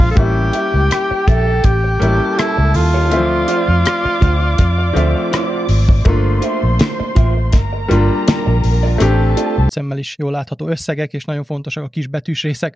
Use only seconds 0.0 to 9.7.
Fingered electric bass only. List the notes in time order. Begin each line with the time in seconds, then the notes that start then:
Already playing: A#1
0.17 A1
0.74 C#2
1.11 muted fingered electric bass stroke
1.28 A#1
1.65 A1
2.02 A1
2.58 C#2
2.75 D#2
3.12 D2
3.68 F2
4.05 muted fingered electric bass stroke
4.22 D2
4.59 F2
4.96 D2
5.69 G#1
6.06 G1
6.63 A#1
7.00 muted fingered electric bass stroke
7.17 A1
7.54 G1
7.91 G1
8.47 A#1
8.65 A#1
9.01 A1
9.58 C2